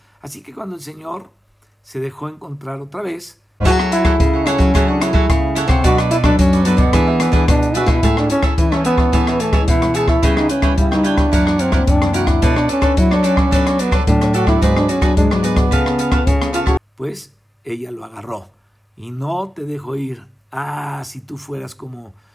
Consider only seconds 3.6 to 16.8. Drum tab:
HH |x-xxx-xxx-x-x-xx|xxxxxxxxx-xxxxxx|x-xxx-x-xxxxxxx-|x-xxx-xxx-xxxxxx|
SD |-r-r--r-r-r-r--r|-r-r----r-r-r--r|-r-r-r-r-r-r-r-r|-r-r-r-r-r-r-r-r|
BD |o--oo--oo--oo--o|o--oo--oo--oo--o|o--oo--oo--oo--o|o--oo--oo--oo--o|

HH |x-xxx-x-xxxxxxx-|x-xxx-xxx-xxxxxx|
SD |-r-r-r-r-r-r-r-r|-r-r-r-r-r-r-r-r|
BD |o--oo--oo--oo--o|o--oo--oo--oo--o|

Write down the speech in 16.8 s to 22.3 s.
pues ella lo agarró y no te dejó ir. Ah, si tú fueras como